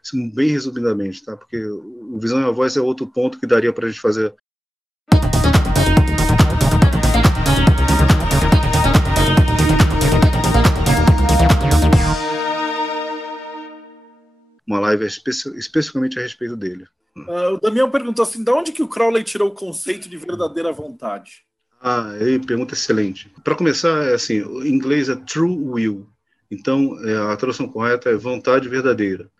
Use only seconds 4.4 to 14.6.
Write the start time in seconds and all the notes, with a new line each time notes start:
5.12 D#3 D#4, kick, closed hi-hat
5.22 D#1 C#3 D#3, closed hi-hat
5.33 D#1 C#3 D#3, open hi-hat
5.44 D#1 C#4, closed hi-hat
5.54 D#3, kick, clap, closed hi-hat
5.62 F#1 D#3 A#4, closed hi-hat
5.76 F#1 C#3 D#4 A#5, open hi-hat
5.86 F#1, closed hi-hat
5.97 D#3, kick, closed hi-hat
6.08 D#1, closed hi-hat
6.18 D#1 D#3, open hi-hat
6.29 D#1 D#3, closed hi-hat
6.39 D#3, kick, clap, closed hi-hat
6.50 D#1 F#3, closed hi-hat
6.61 D#1 C#3, open hi-hat
6.71 D#1 D#3, closed hi-hat
6.82 D#3 C#4, kick, closed hi-hat
6.93 A#1 C#3 D#3, closed hi-hat
7.03 A#1 C#3 D#3, open hi-hat
7.14 A#1 A#3, closed hi-hat
7.25 D#3, kick, clap, closed hi-hat
7.35 D#1 D#3, closed hi-hat
7.46 D#1 C#3 C#4, open hi-hat
7.56 D#1, closed hi-hat
7.67 D#3, kick, closed hi-hat
7.78 C#2, closed hi-hat
7.88 C#2 D#3, open hi-hat
7.99 C#2 D#3, closed hi-hat
8.10 D#3, kick, clap, closed hi-hat
8.20 D#1 F#3, closed hi-hat
8.31 D#1 C#3, open hi-hat
8.42 D#1 D#3, closed hi-hat
8.52 D#3 D#4 A#4, kick, closed hi-hat
8.63 D#1 C#3 D#3, closed hi-hat
8.73 D#1 C#3 D#3, open hi-hat
8.84 D#1 C#4, closed hi-hat
8.95 D#3, kick, clap, closed hi-hat
9.05 F#1 D#3, closed hi-hat
9.16 F#1 C#3 D#4, open hi-hat
9.27 F#1, closed hi-hat
9.37 D#3, kick, closed hi-hat
9.48 D#1, closed hi-hat
9.59 D#1 D#3, open hi-hat
9.69 D#1 D#3, closed hi-hat
9.80 D#3, kick, clap, closed hi-hat
9.90 D#1 F#3, closed hi-hat
10.01 D#1 C#3, open hi-hat
10.12 D#1 D#3, closed hi-hat
10.22 D#3 D#4, kick, closed hi-hat
10.33 A#1 C#3 D#3, closed hi-hat
10.44 A#1 C#3 D#3, open hi-hat
10.54 A#1 A#3, closed hi-hat
10.65 D#3, kick, clap, closed hi-hat
10.76 D#1 D#3, closed hi-hat
10.86 D#1 C#3 A#3, open hi-hat
10.97 D#1, closed hi-hat
11.07 D#3, kick, closed hi-hat
11.18 C#2, closed hi-hat
11.29 C#2 D#3, open hi-hat
11.39 C#2 E3, closed hi-hat
11.50 D#3, kick, clap, closed hi-hat
11.61 D#2 C#3, closed hi-hat
11.71 D#2 D#3, open hi-hat
11.82 D#2 D#3, closed hi-hat
11.93 D#1 D#3 A#3 D#4, kick, crash
11.99 A#4
12.05 A#5